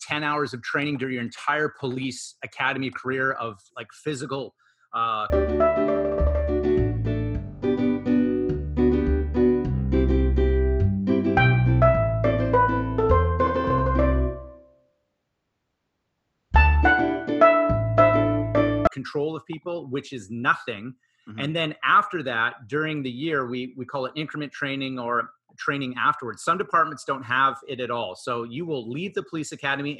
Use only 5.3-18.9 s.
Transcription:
Already playing: upright bass D2
5.32 nylon-string guitar A3 D4 G4, steel pan D5
5.47 nylon-string guitar A3 D4 F#4
5.60 steel pan E5
5.76 nylon-string guitar A3 D4 G4
5.88 steel pan D5
5.96 steel pan D5
6.05 steel pan D5
6.12 steel pan D5
6.18 upright bass D2, steel pan D5
6.27 steel pan D5
6.35 steel pan D5
6.47 nylon-string guitar A3 D4 F#4
6.63 nylon-string guitar A3 D4 F#4
6.77 upright bass A1
7.05 nylon-string guitar A3 D4 A4
7.35 upright bass G1
7.62 nylon-string guitar B3 D4 G4
7.77 nylon-string guitar B3 D4 G4
8.06 nylon-string guitar B3 D4 F#4
8.49 upright bass D2
8.77 nylon-string guitar B3 D4 F#4
8.92 nylon-string guitar B3 D4 G4
9.06 upright bass D2
9.34 nylon-string guitar B3 D4 F#4
9.65 upright bass C2
9.92 nylon-string guitar C4 E4 G4
10.08 nylon-string guitar C4 E4 G4
10.36 nylon-string guitar C4 E4 G4
10.80 upright bass G2
11.07 nylon-string guitar C4 E4 G4
11.24 nylon-string guitar C4 E4 G4
11.37 upright bass B1, steel pan G5
11.66 nylon-string guitar C4 E4 A4
11.82 steel pan E5
11.94 upright bass A1
12.24 nylon-string guitar C4 E4 A4, steel pan D5
12.38 nylon-string guitar C4 E4 C5
12.54 steel pan B4
12.68 nylon-string guitar C4 E4 A4
12.98 steel pan A4
13.09 upright bass E2, steel pan C5
13.39 nylon-string guitar C4 E4 A4, steel pan C5
13.47 steel pan C5
13.54 nylon-string guitar C4 E4 A4, steel pan C5
13.64 upright bass C2, steel pan C5
13.70 steel pan C5
13.78 steel pan C5
13.86 steel pan C5
13.95 nylon-string guitar C4 E4 F#4
13.99 steel pan D5
16.54 upright bass D2, steel pan A5
16.83 nylon-string guitar D4 E4 A4, steel pan F#5
16.98 nylon-string guitar D4 E4 G4
17.27 nylon-string guitar D4 E4 A4
17.41 steel pan E5
17.69 upright bass A1
17.97 nylon-string guitar D4 E4 C5, steel pan E5
18.13 nylon-string guitar D4 E4 A4
18.55 nylon-string guitar D4 E4 A4, steel pan D5

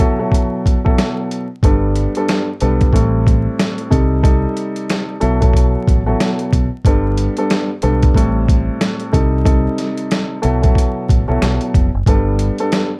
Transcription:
0.00 upright piano B2 F#3 E4 A4
0.19 upright piano B2 F#3 E4 A4
0.32 kick, closed hi-hat
0.66 kick, closed hi-hat
0.85 upright piano B2 F#3 E4 A4, kick
0.98 snare, closed hi-hat
1.31 closed hi-hat
1.63 fingered electric bass G1, upright piano G2 G3 B3 A4, kick, closed hi-hat
1.96 closed hi-hat
2.15 upright piano G2 G3 B3 A4, closed hi-hat
2.29 snare, closed hi-hat
2.60 fingered electric bass B1, upright piano G2 G3 B3 A4, closed hi-hat
2.81 kick, closed hi-hat
2.93 fingered electric bass A1, upright piano A2 G3 C4 A4, kick, closed hi-hat
3.27 kick, closed hi-hat
3.60 snare, closed hi-hat
3.78 closed hi-hat
3.90 fingered electric bass C2, upright piano C3 G3 D#4 A4, kick, closed hi-hat
4.23 upright piano C3 G3 D#4 A4, kick, closed hi-hat
4.57 closed hi-hat
4.76 closed hi-hat
4.89 snare, closed hi-hat
5.20 fingered electric bass B1, upright piano B2 F#3 E4 A4, closed hi-hat
5.41 upright piano B2 F#3 E4 A4, kick, closed hi-hat
5.54 kick, closed hi-hat
5.88 fingered electric bass A1, kick, closed hi-hat
6.06 upright piano B2 F#3 E4 A4
6.20 snare, closed hi-hat
6.39 closed hi-hat
6.53 fingered electric bass B1, kick, closed hi-hat
6.85 fingered electric bass G1, upright piano G2 G3 B3 A4, kick, closed hi-hat
7.18 closed hi-hat
7.37 upright piano G2 G3 B3 A4, closed hi-hat
7.50 snare, closed hi-hat
7.82 fingered electric bass B1, upright piano G2 G3 B3 A4, closed hi-hat
8.02 kick, closed hi-hat
8.14 fingered electric bass A1, upright piano A2 G3 C4 A4, kick, closed hi-hat
8.48 kick, closed hi-hat
8.81 snare, closed hi-hat
9.00 closed hi-hat
9.12 fingered electric bass C2, upright piano C3 G3 D#4 A4, kick, closed hi-hat
9.45 upright piano C3 G3 D#4 A4, kick, closed hi-hat
9.78 snare, closed hi-hat
9.97 closed hi-hat
10.11 snare, closed hi-hat
10.42 fingered electric bass B1, upright piano B2 F#3 E4 A4, closed hi-hat
10.62 upright piano B2 F#3 E4 A4, kick, closed hi-hat
10.75 kick, closed hi-hat
11.09 fingered electric bass A1, kick, closed hi-hat
11.28 fingered electric bass B1, upright piano B2 F#3 E4 A4
11.42 fingered electric bass B1, snare, closed hi-hat
11.61 closed hi-hat
11.74 fingered electric bass F1, kick, closed hi-hat
11.94 fingered electric bass F#1
12.06 fingered electric bass G1, upright piano G2 G3 B3 A4, kick, closed hi-hat
12.39 closed hi-hat
12.58 upright piano G2 G3 B3 A4, closed hi-hat
12.72 snare, closed hi-hat

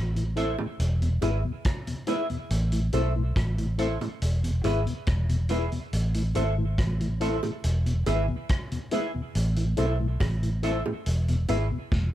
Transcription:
Already playing: fingered electric bass A1
0.16 tonewheel organ A2 E3, closed hi-hat
0.36 tonewheel organ A3 C4 E4, reed electric piano E4 A4 C5 E5, clean electric guitar E4 A4 C5 E5, closed hi-hat
0.59 tonewheel organ A2 E3, high bongo
0.80 fingered electric bass E1, closed hi-hat
1.02 tonewheel organ E2 B2, closed hi-hat
1.21 fingered electric bass G#1, tonewheel organ G#3 B3 E4, reed electric piano E4 G#4 B4 E5, clean electric guitar E4 G#4 B4 E5, closed hi-hat, high bongo
1.45 tonewheel organ E2 B2
1.65 kick, cross-stick, closed hi-hat
1.87 tonewheel organ E2 B2, closed hi-hat
2.07 tonewheel organ G#3 B3 E4, reed electric piano E4 G#4 B4 E5, clean electric guitar E4 G#4 B4 E5, closed hi-hat, low bongo
2.30 tonewheel organ E2 B2, closed hi-hat
2.50 fingered electric bass A1, closed hi-hat
2.72 tonewheel organ A2 E3, closed hi-hat
2.93 fingered electric bass B1, tonewheel organ A3 C4 E4, reed electric piano E4 A4 C5 E5, clean electric guitar E4 A4 C5 E5, closed hi-hat, high bongo
3.16 tonewheel organ A2 E3
3.36 fingered electric bass A1, kick, cross-stick, closed hi-hat
3.58 tonewheel organ A2 E3, closed hi-hat
3.78 tonewheel organ A3 C4 E4, reed electric piano E4 A4 C5 E5, clean electric guitar E4 A4 C5 E5, closed hi-hat
4.01 tonewheel organ A2 E3, closed hi-hat, high bongo
4.22 fingered electric bass E1, closed hi-hat
4.43 tonewheel organ E2 B2, closed hi-hat
4.64 fingered electric bass G#1, tonewheel organ G#3 B3 E4, reed electric piano E4 G#4 B4 E5, clean electric guitar E4 G#4 B4 E5, closed hi-hat, high bongo
4.86 tonewheel organ E2 B2, closed hi-hat
5.07 fingered electric bass E1, kick, cross-stick, closed hi-hat
5.29 tonewheel organ E2 B2, closed hi-hat
5.49 tonewheel organ G#3 B3 E4, reed electric piano E4 G#4 B4 E5, clean electric guitar E4 G#4 B4 E5, closed hi-hat, low bongo
5.72 tonewheel organ E2 B2, closed hi-hat
5.93 fingered electric bass A1, closed hi-hat
6.14 tonewheel organ A2 E3, closed hi-hat
6.35 fingered electric bass G#1, tonewheel organ A3 C4 E4, reed electric piano E4 A4 C5 E5, clean electric guitar E4 A4 C5 E5, closed hi-hat, high bongo
6.58 tonewheel organ A2 E3
6.78 fingered electric bass A1, kick, cross-stick, closed hi-hat
7.01 tonewheel organ A2 E3, closed hi-hat
7.20 tonewheel organ A3 C4 E4, reed electric piano E4 A4 C5 E5, clean electric guitar E4 A4 C5 E5, closed hi-hat
7.43 tonewheel organ A2 E3, closed hi-hat, high bongo
7.64 fingered electric bass E1, closed hi-hat
7.86 tonewheel organ E2 B2, closed hi-hat
8.06 fingered electric bass G#1, tonewheel organ G#3 B3 E4, reed electric piano E4 G#4 B4 E5, clean electric guitar E4 G#4 B4 E5, closed hi-hat, high bongo
8.28 tonewheel organ E2 B2
8.49 kick, cross-stick, closed hi-hat
8.72 tonewheel organ E2 B2, closed hi-hat
8.91 tonewheel organ G#3 B3 E4, reed electric piano E4 G#4 B4 E5, clean electric guitar E4 G#4 B4 E5, closed hi-hat, low bongo
9.14 tonewheel organ E2 B2
9.35 fingered electric bass A1, closed hi-hat
9.56 tonewheel organ A2 E3, closed hi-hat
9.77 fingered electric bass B1, tonewheel organ A3 C4 E4, reed electric piano E4 A4 C5 E5, clean electric guitar E4 A4 C5 E5, closed hi-hat, high bongo
10.00 tonewheel organ A2 E3
10.20 fingered electric bass A1, kick, cross-stick, closed hi-hat, high bongo
10.43 tonewheel organ A2 E3, closed hi-hat
10.63 tonewheel organ A3 C4 E4, reed electric piano E4 A4 C5 E5, clean electric guitar E4 A4 C5 E5, closed hi-hat
10.86 tonewheel organ A2 E3, high bongo
11.06 fingered electric bass E1, closed hi-hat
11.28 tonewheel organ E2 B2, closed hi-hat
11.48 fingered electric bass G#1, tonewheel organ G#3 B3 E4, reed electric piano E4 G#4 B4 E5, clean electric guitar E4 G#4 B4 E5, closed hi-hat, high bongo
11.71 tonewheel organ E2 B2
11.92 fingered electric bass E1, kick, snare

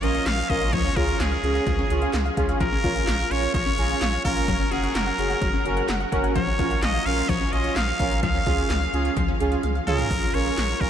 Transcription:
0.03 analog synth bass A#1, analog polysynth C#4 F4 A#4, muted trumpet D#5, closed hi-hat
0.14 synth pluck F5, closed hi-hat
0.26 analog synth bass A#1, synth pluck F5, muted trumpet F5, snare, clap, closed hi-hat
0.38 synth pluck F5
0.49 analog synth bass A#1, analog polysynth C#4 F4 A#4, muted trumpet D#5, synth pluck F5, kick, closed hi-hat
0.61 synth pluck F5, closed hi-hat
0.73 analog synth bass C#2, synth pluck F3, muted trumpet C#5, kick, closed hi-hat
0.85 synth pluck C#4
0.96 analog synth bass C#2, analog polysynth C#4 F4 G#4, synth pluck F4, muted trumpet A#4, kick, closed hi-hat
1.08 synth pluck F5, closed hi-hat
1.20 analog synth bass C#2, muted trumpet G#4, synth pluck F5, snare, clap, closed hi-hat
1.32 synth pluck F5
1.43 analog synth bass C#2, analog polysynth C#4 F4 G#4, closed hi-hat
1.55 synth pluck F5, closed hi-hat
1.67 analog synth bass C#2, synth pluck F3, kick, closed hi-hat
1.79 synth pluck C#4
1.90 analog synth bass C#2, analog polysynth C#4 F4 G#4, closed hi-hat
2.02 synth pluck F5, closed hi-hat
2.13 analog synth bass C#2, synth pluck F5, snare, clap, closed hi-hat
2.25 synth pluck F5
2.37 analog synth bass C#2, analog polysynth C#4 F4 G#4, synth pluck F5, kick, closed hi-hat
2.49 synth pluck F5, closed hi-hat
2.60 analog synth bass A#1, synth pluck F3, muted trumpet A#4, kick, closed hi-hat
2.72 synth pluck C#4
2.84 analog synth bass A#1, analog polysynth C#4 F4 A#4, synth pluck F4, kick, closed hi-hat
2.96 synth pluck F5, closed hi-hat
3.07 analog synth bass A#1, synth pluck F5, snare, clap, closed hi-hat
3.19 synth pluck F5
3.31 analog synth bass A#1, analog polysynth C#4 F4 C#5, muted trumpet C#5, closed hi-hat
3.43 synth pluck F5, closed hi-hat
3.54 analog synth bass A#1, synth pluck F3, muted trumpet C#5, kick, closed hi-hat
3.66 synth pluck C#4
3.78 analog synth bass A#1, analog polysynth C#4 F4 G#4, closed hi-hat
3.89 synth pluck F5, closed hi-hat
4.01 analog synth bass A#1, synth pluck F5, snare, clap, closed hi-hat
4.13 synth pluck F5
4.24 analog synth bass A#1, analog polysynth C#4 F4 A#4, muted trumpet A#4, synth pluck F5, kick, closed hi-hat
4.36 synth pluck F5, closed hi-hat
4.48 analog synth bass F#1, synth pluck F#3, kick, closed hi-hat
4.60 synth pluck C#4
4.71 analog synth bass F#1, analog polysynth C#4 F#4 A#4, synth pluck F#4, muted trumpet G#4, closed hi-hat
4.83 synth pluck F#5, closed hi-hat
4.95 analog synth bass F#1, muted trumpet A#4, synth pluck F#5, snare, clap, closed hi-hat
5.07 synth pluck F#5
5.18 analog synth bass F#1, analog polysynth C#4 F#4 G#4, closed hi-hat
5.30 synth pluck F#5, closed hi-hat
5.42 analog synth bass F#1, synth pluck F#3, kick, closed hi-hat
5.53 synth pluck C#4
5.65 analog synth bass F#1, analog polysynth C#4 F#4 A#4, closed hi-hat
5.77 synth pluck F#5, closed hi-hat
5.88 analog synth bass F#1, synth pluck F#5, snare, clap, closed hi-hat
6.00 synth pluck F#5
6.12 analog synth bass F#1, analog polysynth C#4 F#4 A#4, synth pluck F#5, kick, closed hi-hat
6.24 synth pluck F#5, closed hi-hat
6.35 analog synth bass A#1, synth pluck F3, muted trumpet C#5, kick, closed hi-hat
6.47 synth pluck C#4
6.59 analog synth bass A#1, analog polysynth C#4 F4 A#4, synth pluck F4, kick, closed hi-hat
6.71 synth pluck F5, closed hi-hat
6.82 analog synth bass A#1, muted trumpet D#5, synth pluck F5, snare, clap, closed hi-hat
6.94 synth pluck F5
7.06 analog synth bass A#1, analog polysynth C#4 F4 A#4, muted trumpet F5, closed hi-hat
7.17 synth pluck F5, closed hi-hat
7.29 analog synth bass A#1, synth pluck F3, muted trumpet C#5, kick, closed hi-hat
7.41 synth pluck C#4
7.52 analog synth bass A#1, analog polysynth C#4 F4 C#5, muted trumpet D#5, closed hi-hat
7.64 synth pluck F5, closed hi-hat
7.76 analog synth bass A#1, muted trumpet F5, synth pluck F5, snare, clap, closed hi-hat
7.88 synth pluck F5
7.99 analog synth bass A#1, analog polysynth C#4 F4 A#4, synth pluck F5, kick, closed hi-hat
8.11 synth pluck F5, closed hi-hat
8.23 analog synth bass C#2, synth pluck F3, muted trumpet F5, kick, closed hi-hat
8.35 synth pluck C#4
8.46 analog synth bass C#2, analog polysynth C#4 F4 G#4, synth pluck F4, kick, closed hi-hat
8.58 synth pluck F5, closed hi-hat
8.70 analog synth bass C#2, synth pluck F5, snare, clap, closed hi-hat
8.82 synth pluck F5
8.93 analog synth bass C#2, analog polysynth C#4 F4 G#4, closed hi-hat
9.05 synth pluck F5, closed hi-hat
9.17 analog synth bass C#2, synth pluck F3, kick, closed hi-hat
9.28 synth pluck C#4
9.40 analog synth bass C#2, analog polysynth C#4 F4 G#4, closed hi-hat
9.52 synth pluck F5, closed hi-hat
9.63 analog synth bass C#2, synth pluck F5, closed hi-hat, high tom
9.75 synth pluck F5
9.87 analog synth bass C#2, analog polysynth C#4 F4 G#4, muted trumpet A#4, synth pluck F5, closed hi-hat, mid tom
9.99 synth pluck F5, closed hi-hat, floor tom
10.11 analog synth bass A#1, kick, closed hi-hat, crash
10.34 analog synth bass A#1, analog polysynth C#4 F4 A#4, muted trumpet C#5, closed hi-hat
10.46 closed hi-hat
10.58 analog synth bass A#1, snare, clap, closed hi-hat
10.81 analog synth bass A#1, analog polysynth C#4 F4 A#4, muted trumpet A#4, kick, closed hi-hat

